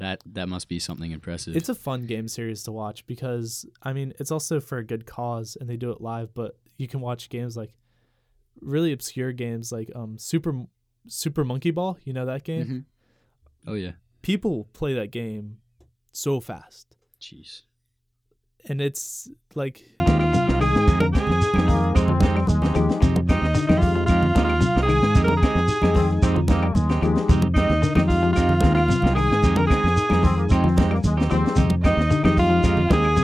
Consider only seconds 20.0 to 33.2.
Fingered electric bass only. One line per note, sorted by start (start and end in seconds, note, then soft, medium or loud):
20.08 20.31 D#2 loud
20.49 20.72 C2 medium
20.75 20.87 G#2 medium
20.88 21.12 F2 medium
21.29 21.41 F2 medium
21.57 21.92 F2 medium
21.96 22.43 F2 medium
22.50 22.73 D#2 medium
22.76 22.88 D#2 medium
23.03 23.38 F2 loud
23.42 23.54 D#2 medium
23.70 24.05 F2 loud
24.09 24.33 F2 loud
24.36 24.60 D#2 medium
24.76 25.00 C2 medium
25.02 25.14 G#2 medium
25.16 25.40 F2 medium
25.55 25.68 F2 medium
25.83 26.19 F2 medium
26.22 26.70 F2 medium
26.75 26.99 D#2 medium
27.02 27.15 D#2 medium
27.29 27.65 F2 medium
27.70 27.82 D#2 medium
27.97 28.32 F2 medium
28.37 28.61 F2 medium
28.63 28.87 D#2 medium
29.03 29.27 C2 medium
29.31 29.43 G#2 medium
29.44 29.68 F2 medium
29.84 29.96 F2 medium
30.11 30.47 F2 medium
30.51 30.98 F2 medium
31.05 31.28 D#2 medium
31.32 31.43 D#2 medium
31.59 31.94 F2 medium
31.97 32.09 D#2 medium
32.24 32.60 F2 loud
32.64 32.88 F2 medium
32.91 33.15 D#2 medium